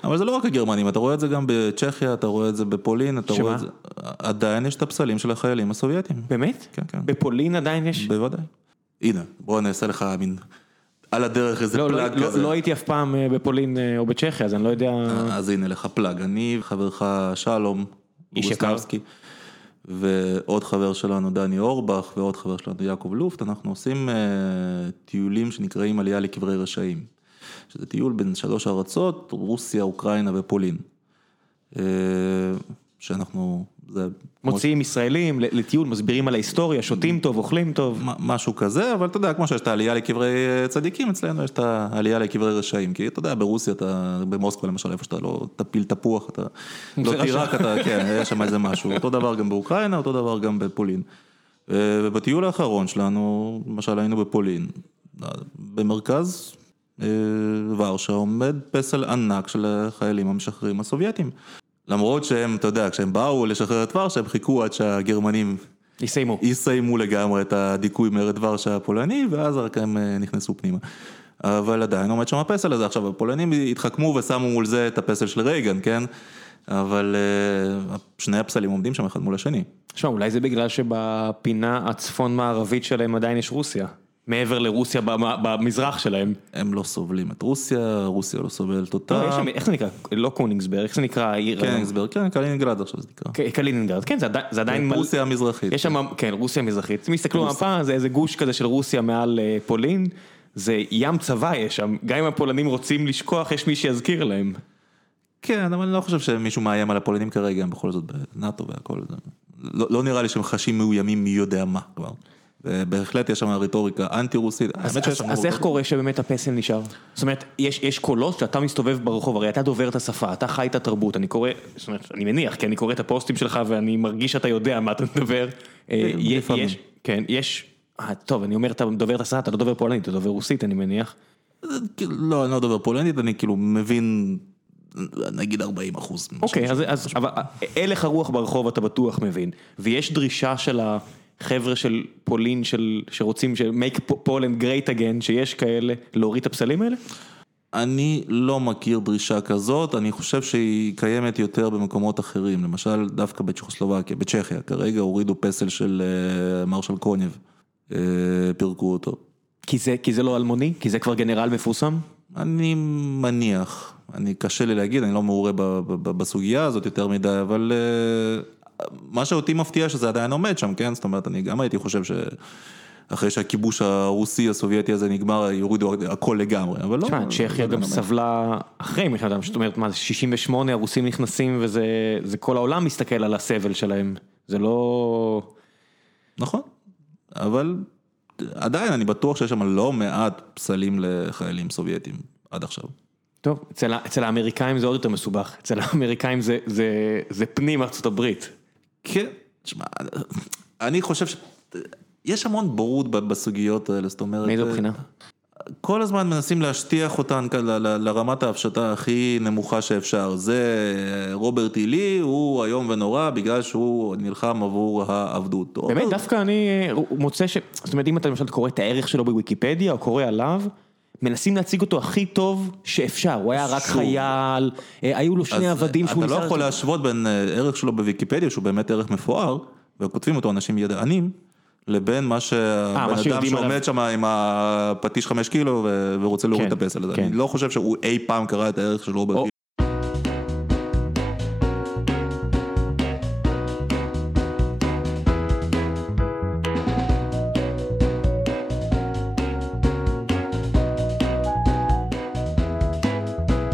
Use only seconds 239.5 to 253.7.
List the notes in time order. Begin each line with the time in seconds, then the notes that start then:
239.79 B1 D#4 F#4 B4, kick, snare, closed hi-hat
240.03 closed hi-hat
240.14 C#2, closed hi-hat
240.24 D#4 F#4 B4, finger snap, snare, closed hi-hat
240.48 D#2, closed hi-hat
240.69 D#4 F#4 B4, kick, snare, closed hi-hat
240.93 B1, kick, closed hi-hat
241.05 D#2
241.16 G#1 D#4 F#4 B4 D#5, finger snap, snare, closed hi-hat
241.39 A1 B4, snare, closed hi-hat
241.61 A#1 C#4 F#4 A#4, kick, snare, closed hi-hat
241.85 closed hi-hat
241.96 A#1
242.07 C#2 C#4 F#4 G#4 A#4, finger snap, snare, closed hi-hat
242.14 A#4
242.31 closed hi-hat
242.43 B1
242.53 C#4 F#4 A#4, kick, snare, closed hi-hat
242.77 A#1, kick, closed hi-hat
242.89 C#2
242.99 C#4 F#4 A#4 D#5, finger snap, snare, closed hi-hat
243.22 A#1 C#5, closed hi-hat
243.44 B1 D#4 F#4 A#4, kick, snare, closed hi-hat
243.52 B4
243.68 closed hi-hat
243.80 C#2
243.90 D#4 F#4 B4, finger snap, snare, closed hi-hat
244.14 D#2, closed hi-hat
244.35 D#4 F#4 B4, kick, snare, closed hi-hat
244.59 B1, kick, closed hi-hat
244.81 D2 D#4 F#4 B4, finger snap, snare, closed hi-hat
245.04 D#2, snare, closed hi-hat
245.16 closed hi-hat
245.26 E2 E4 G#4 B4, kick, snare, closed hi-hat
245.49 kick, closed hi-hat
245.62 E2, closed hi-hat
245.73 E2 E4 G#4 B4, finger snap, snare, closed hi-hat
245.96 closed hi-hat
246.09 G#2
246.18 E4 G#4 B4, kick
246.42 F#2
246.54 E2
246.64 E4 G#4 B4, finger snap
246.75 snare
246.87 A#1 F#5, snare
246.97 snare
247.08 B1 D#4 F#4 B4, kick, snare, closed hi-hat
247.32 A#1 D#5, closed hi-hat
247.55 B1 D#4 F#4 B4 C#5, finger snap, snare, closed hi-hat
247.78 B4, closed hi-hat
247.90 A#1
248.00 B1 D#4 F#4 B4, kick, snare, closed hi-hat
248.24 A#1 C#5, kick, closed hi-hat
248.46 D#4 F#4 B4, finger snap, snare, closed hi-hat
248.70 B1 D#5, closed hi-hat
248.81 A1, closed hi-hat
248.91 A#1 C#4 F#4 A#4 F#5, kick, snare, closed hi-hat
249.14 G#1, closed hi-hat
249.37 C#2 C#4 F#4 A#4, finger snap, snare, closed hi-hat
249.61 closed hi-hat
249.73 A#1
249.83 C#2 C#4 F#4 A#4, kick, snare, closed hi-hat
250.06 A#2, kick, closed hi-hat
250.29 F#2 C#4 F#4 A#4, finger snap, snare, closed hi-hat
250.52 A1, snare, closed hi-hat
250.63 A#1, closed hi-hat
250.74 B1 D#4 F#4 B4 D#5, kick, snare, closed hi-hat
250.97 A#1 D#5, closed hi-hat
251.09 closed hi-hat
251.20 B1 D#4 F#4 B4, finger snap, snare, closed hi-hat
251.44 G#5, closed hi-hat
251.55 A#1
251.65 B1 D#4 F#4 B4, kick, snare, closed hi-hat
251.89 A#1 F#5, kick, closed hi-hat
252.11 D#4 F#4 B4, finger snap, snare, closed hi-hat
252.35 B1 D#5, closed hi-hat
252.46 D#2, closed hi-hat
252.57 E2 E4 G#4 B4 E5, kick, snare, closed hi-hat
252.81 D#2, kick, closed hi-hat
252.93 closed hi-hat
253.03 G#2 E4 G#4 B4, finger snap, snare, closed hi-hat
253.27 closed hi-hat
253.38 E2
253.48 B1 E4 G#4 B4, kick, snare, closed hi-hat